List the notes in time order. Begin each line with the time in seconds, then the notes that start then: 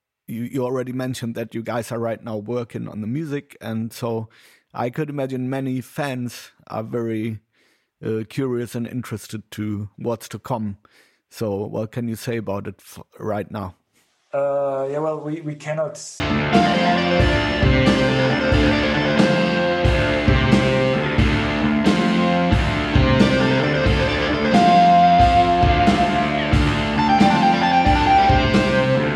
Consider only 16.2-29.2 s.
Already playing: A3 D4 F4 A4
16.30 D2 D3 A3
16.52 F2 F3 C4 F4 C5 F5, snare, open hi-hat
16.66 D5
16.74 C5
16.85 F5
16.98 D5
17.11 C5
17.19 D2 D3 A3 D4 F4 A4 D5, kick, open hi-hat
17.62 C3 G3 C4 G4 C5, kick
17.86 D5, snare, open hi-hat
17.97 C5
18.08 A4
18.19 C5
18.29 D2 D3 A3 D4 F4 A4 D5
18.41 C5
18.52 D2 D3 A3 D4 A4, kick, open hi-hat
18.63 C5
18.73 D5
18.83 C5
18.94 D2 D3 A3 A4
19.05 C5
19.17 F2 F3 C4 F4 C5, snare, open hi-hat
19.84 D2 D3 A3 D4 F4 A4, kick, open hi-hat
20.26 C3 G3 C4 G4 C5, kick
20.51 snare, open hi-hat
20.93 D2 D3 A3 D4 F4 A4
21.18 D2 D3 A3 D4, kick, open hi-hat
21.61 D2 D3 A3
21.84 F2 F3 C4 F4 C5, snare, open hi-hat
22.51 D2 D3 A3 D4 F4 A4, kick, open hi-hat
22.94 C3 G3 C4 G4 C5, kick
23.19 D5, snare, open hi-hat
23.31 C5
23.40 A4
23.51 C5
23.60 D2 D3 A3 D4 D5
23.65 F4 A4
23.75 C5
23.84 D2 D3 A3 D4 A4, kick, open hi-hat
23.99 C5
24.09 D5
24.20 C5
24.29 D2 D3 A3
24.34 A4
24.44 C5
24.51 F2 F3 C4 F4 C5 F5, snare, open hi-hat
25.18 F2 F3 A3 C4 D4 F4 A4, kick, open hi-hat
25.61 D2 D3 A3 D4 F4 C5, kick
25.86 snare, open hi-hat
26.51 D2 D3 A3 D4 F4 A4, kick, open hi-hat
26.95 D2 D3 A3 A5
27.09 G5
27.18 F2 F3 C4 F4 C5 D5, snare, open hi-hat
27.30 A5
27.43 G5
27.53 D5
27.63 A5
27.73 G5
27.84 D2 D3 A3 D4 F4 A4 D5, kick, open hi-hat
27.95 A5
28.07 G5
28.18 D5
28.25 G3 C4 G4 C5
28.30 C3 G4 C5, kick
28.53 snare, open hi-hat
28.94 D2 D3 A3 D4 F4 A4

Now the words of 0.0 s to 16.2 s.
you, you already mentioned that you guys are right now working on the music. And so, I could imagine many fans are very uh, curious and interested to what's to come. So, what can you say about it right now? Uh, yeah, well, we, we cannot